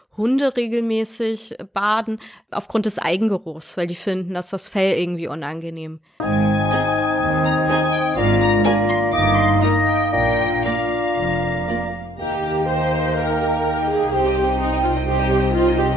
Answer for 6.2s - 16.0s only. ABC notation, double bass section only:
X:1
M:4/4
L:1/8
Q:1/4=124
K:Eb
V:1 name="Double bass section" clef=bass
A,,,2 z2 E,,2 z2 | A,,,2 z2 G,,,2 z2 | B,,,2 z2 F,,,2 z2 | E,,8 |
C,,8 |]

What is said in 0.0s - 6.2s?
Hunde regelmäßig baden aufgrund des Eigengeruchs, weil die finden, dass das Fell irgendwie unangenehm